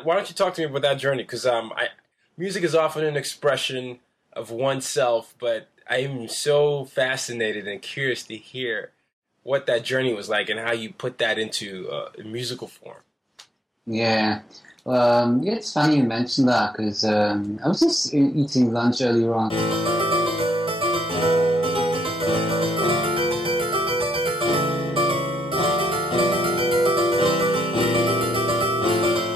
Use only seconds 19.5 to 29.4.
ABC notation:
X:1
M:3/4
L:1/16
Q:1/4=109
K:Ddor
V:1 name="Harpsichord"
[CA] [Ec] [Fd] [Ge] [Fd] [Ec] [DB]2 [Ae] [Fd] [Ec] [CA] | [EB]3 [CA] [B,^G] [CA] [Ec] [DB] [CA] [DB] [Ec] [=Ge] | [Fd] [Af] [Bg] [ca] [Bg] [Af] [Ge] [Bg] [da] [Bg] [Af] [Fd] | [Ae]3 [Fd] [E^c]3 [Ge] [Fd] [Ge] [Af]2 |
[K:C] [Fd] [Ge] [Af] [Bg] [Bf] [Ge] [Fd] [DB] [Ec] [DB] [CA]2 | [E_B] [Fd] [Ge] [Af] [Ge] [Fd] [Ge]2 [Af] [Fd] [Ec]2 |]
V:2 name="Harpsichord" clef=bass
[A,,E,A,]12 | [^G,,E,B,]8 [A,,E,A,]4 | [D,,F,A,]12 | [^C,,E,A,]8 [D,,D,F,A,]4 |
[K:C] [B,,F,G,]8 [C,E,G,C]4 | [_B,,E,G,C]8 [A,,F,A,C]4 |]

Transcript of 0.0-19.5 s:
Why don't you talk to me about that journey? Because um, I, music is often an expression of oneself, but I am so fascinated and curious to hear what that journey was like and how you put that into uh, musical form. Yeah. Um, it's funny you mentioned that because um, I was just eating lunch earlier on